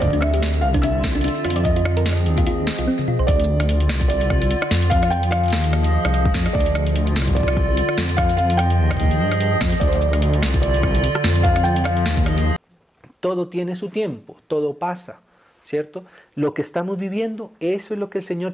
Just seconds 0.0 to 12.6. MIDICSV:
0, 0, Header, 1, 6, 480
1, 0, Start_track
1, 0, Tempo, 408163
1, 20, Time_signature, 4, 2, 24, 8
1, 14775, End_track
2, 0, Start_track
2, 0, Title_t, "Felt piano"
2, 0, Program_c, 0, 0
2, 2, Note_on_c, 0, 74, 105
2, 242, Note_on_c, 0, 76, 105
2, 258, Note_off_c, 0, 74, 0
2, 697, Note_off_c, 0, 76, 0
2, 721, Note_on_c, 0, 77, 107
2, 780, Note_off_c, 0, 77, 0
2, 962, Note_on_c, 0, 76, 106
2, 1923, Note_on_c, 0, 75, 99
2, 1960, Note_off_c, 0, 76, 0
2, 3324, Note_off_c, 0, 75, 0
2, 3843, Note_on_c, 0, 74, 106
2, 4784, Note_off_c, 0, 74, 0
2, 4801, Note_on_c, 0, 74, 101
2, 5761, Note_on_c, 0, 77, 114
2, 5800, Note_off_c, 0, 74, 0
2, 5993, Note_off_c, 0, 77, 0
2, 6002, Note_on_c, 0, 79, 106
2, 6234, Note_off_c, 0, 79, 0
2, 6242, Note_on_c, 0, 77, 112
2, 7404, Note_off_c, 0, 77, 0
2, 7682, Note_on_c, 0, 74, 106
2, 8625, Note_off_c, 0, 74, 0
2, 8642, Note_on_c, 0, 74, 96
2, 9603, Note_on_c, 0, 77, 109
2, 9640, Note_off_c, 0, 74, 0
2, 9825, Note_off_c, 0, 77, 0
2, 9842, Note_on_c, 0, 77, 99
2, 10082, Note_on_c, 0, 79, 110
2, 10099, Note_off_c, 0, 77, 0
2, 11244, Note_off_c, 0, 79, 0
2, 11523, Note_on_c, 0, 74, 102
2, 11615, Note_on_c, 0, 72, 86
2, 11617, Note_off_c, 0, 74, 0
2, 11696, Note_on_c, 0, 74, 99
2, 11705, Note_off_c, 0, 72, 0
2, 12444, Note_off_c, 0, 74, 0
2, 12484, Note_on_c, 0, 74, 96
2, 13405, Note_off_c, 0, 74, 0
2, 13444, Note_on_c, 0, 77, 108
2, 13683, Note_on_c, 0, 79, 100
2, 13699, Note_off_c, 0, 77, 0
2, 13922, Note_on_c, 0, 77, 107
2, 13939, Note_off_c, 0, 79, 0
2, 14775, Note_off_c, 0, 77, 0
2, 14775, End_track
3, 0, Start_track
3, 0, Title_t, "Ambient pad"
3, 0, Program_c, 1, 92
3, 0, Note_on_c, 1, 60, 75
3, 19, Note_on_c, 1, 50, 73
3, 652, Note_on_c, 1, 65, 87
3, 735, Note_on_c, 1, 74, 72
3, 1940, Note_off_c, 1, 50, 0
3, 1940, Note_off_c, 1, 60, 0
3, 1941, Note_off_c, 1, 74, 0
3, 1942, Note_on_c, 1, 53, 72
3, 2091, Note_on_c, 1, 68, 76
3, 2167, Note_on_c, 1, 60, 73
3, 2576, Note_off_c, 1, 65, 0
3, 2816, Note_on_c, 1, 75, 68
3, 3380, Note_off_c, 1, 60, 0
3, 3380, Note_off_c, 1, 68, 0
3, 3380, Note_off_c, 1, 75, 0
3, 3381, Note_off_c, 1, 53, 0
3, 3860, Note_on_c, 1, 50, 71
3, 3968, Note_on_c, 1, 65, 74
3, 4219, Note_on_c, 1, 74, 84
3, 5780, Note_off_c, 1, 50, 0
3, 5780, Note_off_c, 1, 74, 0
3, 5781, Note_on_c, 1, 53, 68
3, 6323, Note_on_c, 1, 75, 85
3, 6329, Note_on_c, 1, 68, 88
3, 6554, Note_off_c, 1, 65, 0
3, 7700, Note_off_c, 1, 53, 0
3, 7700, Note_off_c, 1, 68, 0
3, 7700, Note_off_c, 1, 75, 0
3, 7701, Note_on_c, 1, 50, 76
3, 7851, Note_on_c, 1, 65, 83
3, 8576, Note_on_c, 1, 74, 80
3, 9620, Note_off_c, 1, 74, 0
3, 9621, Note_off_c, 1, 50, 0
3, 9621, Note_on_c, 1, 53, 74
3, 9928, Note_on_c, 1, 75, 85
3, 10191, Note_on_c, 1, 68, 87
3, 10394, Note_off_c, 1, 65, 0
3, 11539, Note_on_c, 1, 50, 69
3, 11540, Note_off_c, 1, 53, 0
3, 11540, Note_off_c, 1, 68, 0
3, 11540, Note_off_c, 1, 75, 0
3, 11776, Note_on_c, 1, 65, 73
3, 11967, Note_on_c, 1, 74, 79
3, 13460, Note_off_c, 1, 50, 0
3, 13460, Note_off_c, 1, 74, 0
3, 13460, Note_on_c, 1, 53, 76
3, 13988, Note_on_c, 1, 75, 69
3, 14141, Note_on_c, 1, 68, 89
3, 14234, Note_off_c, 1, 65, 0
3, 14775, Note_off_c, 1, 53, 0
3, 14775, Note_off_c, 1, 68, 0
3, 14775, Note_off_c, 1, 75, 0
3, 14775, End_track
4, 0, Start_track
4, 0, Title_t, "Synth arpeggio sound"
4, 0, Program_c, 2, 84
4, 155, Note_on_c, 2, 62, 80
4, 216, Note_off_c, 2, 62, 0
4, 260, Note_on_c, 2, 62, 77
4, 307, Note_off_c, 2, 62, 0
4, 394, Note_on_c, 2, 67, 104
4, 431, Note_off_c, 2, 67, 0
4, 875, Note_on_c, 2, 62, 102
4, 936, Note_off_c, 2, 62, 0
4, 980, Note_on_c, 2, 62, 98
4, 1098, Note_off_c, 2, 62, 0
4, 1354, Note_on_c, 2, 62, 80
4, 1391, Note_off_c, 2, 62, 0
4, 1461, Note_on_c, 2, 62, 84
4, 1539, Note_off_c, 2, 62, 0
4, 1701, Note_on_c, 2, 65, 73
4, 1748, Note_off_c, 2, 65, 0
4, 1835, Note_on_c, 2, 74, 75
4, 1928, Note_off_c, 2, 74, 0
4, 2075, Note_on_c, 2, 65, 82
4, 2137, Note_off_c, 2, 65, 0
4, 2180, Note_on_c, 2, 65, 77
4, 2227, Note_off_c, 2, 65, 0
4, 2314, Note_on_c, 2, 70, 102
4, 2351, Note_off_c, 2, 70, 0
4, 2794, Note_on_c, 2, 65, 105
4, 2856, Note_off_c, 2, 65, 0
4, 2900, Note_on_c, 2, 65, 93
4, 3018, Note_off_c, 2, 65, 0
4, 3275, Note_on_c, 2, 65, 81
4, 3312, Note_off_c, 2, 65, 0
4, 3380, Note_on_c, 2, 60, 85
4, 3459, Note_off_c, 2, 60, 0
4, 3619, Note_on_c, 2, 65, 75
4, 3698, Note_off_c, 2, 65, 0
4, 3755, Note_on_c, 2, 72, 76
4, 3792, Note_off_c, 2, 72, 0
4, 14775, End_track
5, 0, Start_track
5, 0, Title_t, "Detuned saw bass"
5, 0, Program_c, 3, 39
5, 20, Note_on_c, 3, 38, 101
5, 741, Note_on_c, 3, 36, 100
5, 758, Note_off_c, 3, 38, 0
5, 1510, Note_off_c, 3, 36, 0
5, 1701, Note_on_c, 3, 41, 77
5, 2661, Note_on_c, 3, 39, 102
5, 2678, Note_off_c, 3, 41, 0
5, 3190, Note_off_c, 3, 39, 0
5, 3274, Note_on_c, 3, 36, 80
5, 3380, Note_off_c, 3, 36, 0
5, 3860, Note_on_c, 3, 38, 101
5, 4580, Note_on_c, 3, 36, 103
5, 4597, Note_off_c, 3, 38, 0
5, 5350, Note_off_c, 3, 36, 0
5, 5539, Note_on_c, 3, 41, 80
5, 6500, Note_on_c, 3, 39, 100
5, 6517, Note_off_c, 3, 41, 0
5, 7030, Note_off_c, 3, 39, 0
5, 7114, Note_on_c, 3, 36, 83
5, 7394, Note_off_c, 3, 36, 0
5, 7460, Note_on_c, 3, 41, 101
5, 7617, Note_off_c, 3, 41, 0
5, 7700, Note_on_c, 3, 38, 98
5, 8419, Note_on_c, 3, 36, 100
5, 8437, Note_off_c, 3, 38, 0
5, 9190, Note_off_c, 3, 36, 0
5, 9380, Note_on_c, 3, 41, 78
5, 10341, Note_on_c, 3, 39, 105
5, 10359, Note_off_c, 3, 41, 0
5, 10820, Note_on_c, 3, 43, 81
5, 10838, Note_off_c, 3, 39, 0
5, 11234, Note_off_c, 3, 43, 0
5, 11300, Note_on_c, 3, 41, 92
5, 11457, Note_off_c, 3, 41, 0
5, 11540, Note_on_c, 3, 38, 102
5, 12260, Note_on_c, 3, 36, 102
5, 12278, Note_off_c, 3, 38, 0
5, 13030, Note_off_c, 3, 36, 0
5, 13220, Note_on_c, 3, 41, 78
5, 14180, Note_on_c, 3, 39, 102
5, 14197, Note_off_c, 3, 41, 0
5, 14710, Note_off_c, 3, 39, 0
5, 14775, End_track
6, 0, Start_track
6, 0, Title_t, "Drums"
6, 20, Note_on_c, 9, 36, 88
6, 20, Note_on_c, 9, 42, 64
6, 53, Note_off_c, 9, 36, 0
6, 53, Note_on_c, 9, 36, 76
6, 87, Note_off_c, 9, 36, 0
6, 87, Note_on_c, 9, 36, 60
6, 121, Note_off_c, 9, 36, 0
6, 121, Note_on_c, 9, 36, 51
6, 138, Note_off_c, 9, 42, 0
6, 155, Note_on_c, 9, 42, 36
6, 238, Note_off_c, 9, 36, 0
6, 260, Note_on_c, 9, 37, 84
6, 272, Note_off_c, 9, 42, 0
6, 378, Note_off_c, 9, 37, 0
6, 394, Note_on_c, 9, 42, 50
6, 500, Note_off_c, 9, 42, 0
6, 500, Note_on_c, 9, 37, 53
6, 500, Note_on_c, 9, 38, 113
6, 500, Note_on_c, 9, 42, 63
6, 618, Note_off_c, 9, 37, 0
6, 618, Note_off_c, 9, 38, 0
6, 618, Note_off_c, 9, 42, 0
6, 634, Note_on_c, 9, 42, 35
6, 752, Note_off_c, 9, 42, 0
6, 874, Note_on_c, 9, 42, 53
6, 875, Note_on_c, 9, 36, 101
6, 979, Note_off_c, 9, 42, 0
6, 979, Note_on_c, 9, 42, 63
6, 992, Note_off_c, 9, 36, 0
6, 1097, Note_off_c, 9, 42, 0
6, 1220, Note_on_c, 9, 36, 100
6, 1220, Note_on_c, 9, 38, 114
6, 1338, Note_off_c, 9, 36, 0
6, 1338, Note_off_c, 9, 38, 0
6, 1355, Note_on_c, 9, 42, 27
6, 1425, Note_off_c, 9, 42, 0
6, 1425, Note_on_c, 9, 42, 39
6, 1460, Note_off_c, 9, 42, 0
6, 1460, Note_on_c, 9, 42, 53
6, 1505, Note_off_c, 9, 42, 0
6, 1505, Note_on_c, 9, 42, 52
6, 1622, Note_off_c, 9, 42, 0
6, 1700, Note_on_c, 9, 37, 36
6, 1700, Note_on_c, 9, 42, 48
6, 1767, Note_off_c, 9, 42, 0
6, 1767, Note_on_c, 9, 42, 61
6, 1817, Note_off_c, 9, 37, 0
6, 1834, Note_off_c, 9, 42, 0
6, 1834, Note_on_c, 9, 42, 52
6, 1939, Note_off_c, 9, 42, 0
6, 1939, Note_on_c, 9, 42, 69
6, 1940, Note_on_c, 9, 36, 97
6, 2057, Note_off_c, 9, 42, 0
6, 2058, Note_off_c, 9, 36, 0
6, 2074, Note_on_c, 9, 42, 38
6, 2180, Note_on_c, 9, 37, 87
6, 2192, Note_off_c, 9, 42, 0
6, 2297, Note_off_c, 9, 37, 0
6, 2314, Note_on_c, 9, 42, 52
6, 2419, Note_off_c, 9, 42, 0
6, 2419, Note_on_c, 9, 37, 25
6, 2419, Note_on_c, 9, 38, 111
6, 2419, Note_on_c, 9, 42, 66
6, 2464, Note_off_c, 9, 37, 0
6, 2464, Note_on_c, 9, 37, 34
6, 2499, Note_off_c, 9, 37, 0
6, 2499, Note_on_c, 9, 37, 45
6, 2537, Note_off_c, 9, 38, 0
6, 2537, Note_off_c, 9, 42, 0
6, 2554, Note_on_c, 9, 42, 36
6, 2617, Note_off_c, 9, 37, 0
6, 2660, Note_off_c, 9, 42, 0
6, 2660, Note_on_c, 9, 42, 38
6, 2777, Note_off_c, 9, 42, 0
6, 2794, Note_on_c, 9, 42, 53
6, 2795, Note_on_c, 9, 36, 108
6, 2899, Note_off_c, 9, 42, 0
6, 2899, Note_on_c, 9, 42, 64
6, 2912, Note_off_c, 9, 36, 0
6, 3017, Note_off_c, 9, 42, 0
6, 3140, Note_on_c, 9, 38, 115
6, 3257, Note_off_c, 9, 38, 0
6, 3274, Note_on_c, 9, 42, 65
6, 3392, Note_off_c, 9, 42, 0
6, 3514, Note_on_c, 9, 48, 53
6, 3619, Note_on_c, 9, 47, 76
6, 3631, Note_off_c, 9, 48, 0
6, 3737, Note_off_c, 9, 47, 0
6, 3753, Note_on_c, 9, 45, 81
6, 3859, Note_on_c, 9, 42, 73
6, 3860, Note_on_c, 9, 36, 101
6, 3871, Note_off_c, 9, 45, 0
6, 3976, Note_off_c, 9, 42, 0
6, 3977, Note_off_c, 9, 36, 0
6, 3993, Note_on_c, 9, 42, 39
6, 4046, Note_on_c, 9, 82, 71
6, 4111, Note_off_c, 9, 42, 0
6, 4163, Note_off_c, 9, 82, 0
6, 4233, Note_on_c, 9, 37, 54
6, 4233, Note_on_c, 9, 42, 55
6, 4339, Note_off_c, 9, 42, 0
6, 4339, Note_on_c, 9, 42, 68
6, 4351, Note_off_c, 9, 37, 0
6, 4457, Note_off_c, 9, 42, 0
6, 4474, Note_on_c, 9, 42, 38
6, 4579, Note_on_c, 9, 37, 85
6, 4579, Note_on_c, 9, 38, 123
6, 4591, Note_off_c, 9, 42, 0
6, 4696, Note_off_c, 9, 37, 0
6, 4696, Note_off_c, 9, 38, 0
6, 4713, Note_on_c, 9, 42, 57
6, 4714, Note_on_c, 9, 36, 108
6, 4819, Note_off_c, 9, 42, 0
6, 4819, Note_on_c, 9, 42, 66
6, 4819, Note_on_c, 9, 82, 73
6, 4831, Note_off_c, 9, 36, 0
6, 4937, Note_off_c, 9, 42, 0
6, 4937, Note_off_c, 9, 82, 0
6, 4953, Note_on_c, 9, 42, 40
6, 5059, Note_on_c, 9, 36, 107
6, 5059, Note_on_c, 9, 37, 57
6, 5071, Note_off_c, 9, 42, 0
6, 5177, Note_off_c, 9, 36, 0
6, 5177, Note_off_c, 9, 37, 0
6, 5193, Note_on_c, 9, 42, 54
6, 5299, Note_off_c, 9, 42, 0
6, 5299, Note_on_c, 9, 42, 73
6, 5417, Note_off_c, 9, 42, 0
6, 5434, Note_on_c, 9, 37, 85
6, 5539, Note_on_c, 9, 38, 116
6, 5551, Note_off_c, 9, 37, 0
6, 5656, Note_off_c, 9, 38, 0
6, 5673, Note_on_c, 9, 42, 57
6, 5778, Note_off_c, 9, 42, 0
6, 5778, Note_on_c, 9, 42, 71
6, 5779, Note_on_c, 9, 36, 107
6, 5896, Note_off_c, 9, 42, 0
6, 5897, Note_off_c, 9, 36, 0
6, 5913, Note_on_c, 9, 37, 52
6, 5913, Note_on_c, 9, 42, 38
6, 5913, Note_on_c, 9, 82, 56
6, 6018, Note_off_c, 9, 82, 0
6, 6018, Note_on_c, 9, 82, 74
6, 6031, Note_off_c, 9, 37, 0
6, 6031, Note_off_c, 9, 42, 0
6, 6136, Note_off_c, 9, 82, 0
6, 6152, Note_on_c, 9, 42, 54
6, 6258, Note_off_c, 9, 42, 0
6, 6258, Note_on_c, 9, 37, 81
6, 6258, Note_on_c, 9, 42, 69
6, 6375, Note_off_c, 9, 37, 0
6, 6375, Note_off_c, 9, 42, 0
6, 6392, Note_on_c, 9, 42, 18
6, 6419, Note_off_c, 9, 42, 0
6, 6419, Note_on_c, 9, 42, 21
6, 6446, Note_off_c, 9, 42, 0
6, 6446, Note_on_c, 9, 42, 26
6, 6472, Note_off_c, 9, 42, 0
6, 6472, Note_on_c, 9, 42, 33
6, 6498, Note_on_c, 9, 38, 126
6, 6590, Note_off_c, 9, 42, 0
6, 6616, Note_off_c, 9, 38, 0
6, 6632, Note_on_c, 9, 42, 57
6, 6738, Note_off_c, 9, 42, 0
6, 6738, Note_on_c, 9, 37, 53
6, 6738, Note_on_c, 9, 42, 70
6, 6856, Note_off_c, 9, 37, 0
6, 6856, Note_off_c, 9, 42, 0
6, 6873, Note_on_c, 9, 42, 40
6, 6991, Note_off_c, 9, 42, 0
6, 7113, Note_on_c, 9, 37, 82
6, 7113, Note_on_c, 9, 42, 54
6, 7219, Note_off_c, 9, 42, 0
6, 7219, Note_on_c, 9, 42, 70
6, 7231, Note_off_c, 9, 37, 0
6, 7337, Note_off_c, 9, 42, 0
6, 7354, Note_on_c, 9, 36, 119
6, 7459, Note_on_c, 9, 38, 120
6, 7459, Note_on_c, 9, 82, 75
6, 7460, Note_off_c, 9, 36, 0
6, 7460, Note_on_c, 9, 36, 115
6, 7577, Note_off_c, 9, 36, 0
6, 7577, Note_off_c, 9, 38, 0
6, 7577, Note_off_c, 9, 82, 0
6, 7594, Note_on_c, 9, 37, 54
6, 7594, Note_on_c, 9, 42, 56
6, 7700, Note_on_c, 9, 36, 110
6, 7712, Note_off_c, 9, 37, 0
6, 7712, Note_off_c, 9, 42, 0
6, 7767, Note_on_c, 9, 42, 68
6, 7817, Note_off_c, 9, 36, 0
6, 7834, Note_off_c, 9, 42, 0
6, 7834, Note_on_c, 9, 42, 37
6, 7940, Note_on_c, 9, 37, 79
6, 7940, Note_on_c, 9, 82, 78
6, 7952, Note_off_c, 9, 42, 0
6, 8057, Note_off_c, 9, 37, 0
6, 8057, Note_off_c, 9, 82, 0
6, 8074, Note_on_c, 9, 42, 53
6, 8181, Note_off_c, 9, 42, 0
6, 8181, Note_on_c, 9, 42, 68
6, 8298, Note_off_c, 9, 42, 0
6, 8315, Note_on_c, 9, 42, 37
6, 8420, Note_on_c, 9, 38, 127
6, 8432, Note_off_c, 9, 42, 0
6, 8488, Note_on_c, 9, 37, 52
6, 8538, Note_off_c, 9, 38, 0
6, 8554, Note_on_c, 9, 36, 53
6, 8555, Note_on_c, 9, 42, 55
6, 8580, Note_off_c, 9, 36, 0
6, 8580, Note_on_c, 9, 36, 60
6, 8605, Note_off_c, 9, 37, 0
6, 8625, Note_off_c, 9, 36, 0
6, 8625, Note_on_c, 9, 36, 73
6, 8660, Note_off_c, 9, 36, 0
6, 8660, Note_on_c, 9, 36, 80
6, 8661, Note_off_c, 9, 42, 0
6, 8661, Note_on_c, 9, 42, 64
6, 8661, Note_on_c, 9, 82, 76
6, 8705, Note_off_c, 9, 36, 0
6, 8705, Note_on_c, 9, 36, 90
6, 8740, Note_off_c, 9, 36, 0
6, 8740, Note_on_c, 9, 36, 99
6, 8778, Note_off_c, 9, 42, 0
6, 8778, Note_off_c, 9, 82, 0
6, 8794, Note_on_c, 9, 37, 80
6, 8858, Note_off_c, 9, 36, 0
6, 8900, Note_on_c, 9, 36, 111
6, 8912, Note_off_c, 9, 37, 0
6, 9018, Note_off_c, 9, 36, 0
6, 9141, Note_on_c, 9, 42, 69
6, 9258, Note_off_c, 9, 42, 0
6, 9274, Note_on_c, 9, 37, 54
6, 9380, Note_on_c, 9, 38, 122
6, 9392, Note_off_c, 9, 37, 0
6, 9498, Note_off_c, 9, 38, 0
6, 9515, Note_on_c, 9, 42, 57
6, 9620, Note_on_c, 9, 36, 108
6, 9621, Note_off_c, 9, 42, 0
6, 9621, Note_on_c, 9, 37, 75
6, 9621, Note_on_c, 9, 42, 66
6, 9738, Note_off_c, 9, 36, 0
6, 9738, Note_off_c, 9, 37, 0
6, 9738, Note_off_c, 9, 42, 0
6, 9755, Note_on_c, 9, 42, 35
6, 9755, Note_on_c, 9, 82, 60
6, 9860, Note_off_c, 9, 82, 0
6, 9860, Note_on_c, 9, 82, 82
6, 9873, Note_off_c, 9, 42, 0
6, 9978, Note_off_c, 9, 82, 0
6, 9995, Note_on_c, 9, 42, 50
6, 10100, Note_off_c, 9, 42, 0
6, 10100, Note_on_c, 9, 37, 50
6, 10100, Note_on_c, 9, 42, 65
6, 10218, Note_off_c, 9, 37, 0
6, 10218, Note_off_c, 9, 42, 0
6, 10235, Note_on_c, 9, 42, 36
6, 10352, Note_off_c, 9, 42, 0
6, 10475, Note_on_c, 9, 36, 50
6, 10475, Note_on_c, 9, 37, 78
6, 10475, Note_on_c, 9, 42, 53
6, 10545, Note_off_c, 9, 36, 0
6, 10545, Note_on_c, 9, 36, 72
6, 10580, Note_off_c, 9, 42, 0
6, 10580, Note_on_c, 9, 42, 63
6, 10592, Note_off_c, 9, 37, 0
6, 10625, Note_off_c, 9, 36, 0
6, 10625, Note_on_c, 9, 36, 87
6, 10698, Note_off_c, 9, 42, 0
6, 10715, Note_on_c, 9, 42, 37
6, 10743, Note_off_c, 9, 36, 0
6, 10832, Note_off_c, 9, 42, 0
6, 10955, Note_on_c, 9, 37, 49
6, 10955, Note_on_c, 9, 42, 50
6, 11060, Note_off_c, 9, 42, 0
6, 11060, Note_on_c, 9, 42, 64
6, 11072, Note_off_c, 9, 37, 0
6, 11178, Note_off_c, 9, 42, 0
6, 11300, Note_on_c, 9, 36, 114
6, 11300, Note_on_c, 9, 37, 73
6, 11300, Note_on_c, 9, 38, 125
6, 11300, Note_on_c, 9, 82, 82
6, 11417, Note_off_c, 9, 37, 0
6, 11417, Note_off_c, 9, 38, 0
6, 11417, Note_off_c, 9, 82, 0
6, 11418, Note_off_c, 9, 36, 0
6, 11435, Note_on_c, 9, 42, 53
6, 11540, Note_off_c, 9, 42, 0
6, 11540, Note_on_c, 9, 36, 102
6, 11540, Note_on_c, 9, 42, 64
6, 11657, Note_off_c, 9, 42, 0
6, 11658, Note_off_c, 9, 36, 0
6, 11675, Note_on_c, 9, 42, 34
6, 11780, Note_on_c, 9, 82, 86
6, 11792, Note_off_c, 9, 42, 0
6, 11898, Note_off_c, 9, 82, 0
6, 11915, Note_on_c, 9, 37, 49
6, 11915, Note_on_c, 9, 42, 49
6, 12020, Note_off_c, 9, 42, 0
6, 12020, Note_on_c, 9, 42, 65
6, 12032, Note_off_c, 9, 37, 0
6, 12138, Note_off_c, 9, 42, 0
6, 12154, Note_on_c, 9, 42, 33
6, 12260, Note_on_c, 9, 37, 77
6, 12260, Note_on_c, 9, 38, 124
6, 12272, Note_off_c, 9, 42, 0
6, 12378, Note_off_c, 9, 37, 0
6, 12378, Note_off_c, 9, 38, 0
6, 12394, Note_on_c, 9, 36, 108
6, 12395, Note_on_c, 9, 42, 53
6, 12500, Note_off_c, 9, 42, 0
6, 12500, Note_on_c, 9, 42, 60
6, 12500, Note_on_c, 9, 82, 81
6, 12512, Note_off_c, 9, 36, 0
6, 12617, Note_off_c, 9, 42, 0
6, 12617, Note_off_c, 9, 82, 0
6, 12634, Note_on_c, 9, 42, 35
6, 12739, Note_on_c, 9, 36, 105
6, 12740, Note_on_c, 9, 37, 51
6, 12752, Note_off_c, 9, 42, 0
6, 12857, Note_off_c, 9, 36, 0
6, 12858, Note_off_c, 9, 37, 0
6, 12874, Note_on_c, 9, 42, 48
6, 12980, Note_off_c, 9, 42, 0
6, 12980, Note_on_c, 9, 42, 63
6, 13097, Note_off_c, 9, 42, 0
6, 13114, Note_on_c, 9, 37, 79
6, 13219, Note_on_c, 9, 38, 117
6, 13232, Note_off_c, 9, 37, 0
6, 13337, Note_off_c, 9, 38, 0
6, 13354, Note_on_c, 9, 42, 50
6, 13459, Note_off_c, 9, 42, 0
6, 13459, Note_on_c, 9, 42, 65
6, 13460, Note_on_c, 9, 36, 103
6, 13577, Note_off_c, 9, 36, 0
6, 13577, Note_off_c, 9, 42, 0
6, 13594, Note_on_c, 9, 37, 52
6, 13594, Note_on_c, 9, 42, 34
6, 13594, Note_on_c, 9, 82, 64
6, 13700, Note_off_c, 9, 82, 0
6, 13700, Note_on_c, 9, 82, 84
6, 13711, Note_off_c, 9, 37, 0
6, 13711, Note_off_c, 9, 42, 0
6, 13817, Note_off_c, 9, 82, 0
6, 13834, Note_on_c, 9, 42, 50
6, 13939, Note_off_c, 9, 42, 0
6, 13939, Note_on_c, 9, 37, 77
6, 13939, Note_on_c, 9, 42, 61
6, 14057, Note_off_c, 9, 37, 0
6, 14057, Note_off_c, 9, 42, 0
6, 14074, Note_on_c, 9, 42, 35
6, 14180, Note_on_c, 9, 38, 122
6, 14192, Note_off_c, 9, 42, 0
6, 14297, Note_off_c, 9, 38, 0
6, 14314, Note_on_c, 9, 36, 106
6, 14314, Note_on_c, 9, 42, 53
6, 14420, Note_off_c, 9, 42, 0
6, 14420, Note_on_c, 9, 37, 53
6, 14420, Note_on_c, 9, 42, 62
6, 14431, Note_off_c, 9, 36, 0
6, 14538, Note_off_c, 9, 37, 0
6, 14538, Note_off_c, 9, 42, 0
6, 14554, Note_on_c, 9, 42, 36
6, 14672, Note_off_c, 9, 42, 0
6, 14775, End_track
0, 0, End_of_file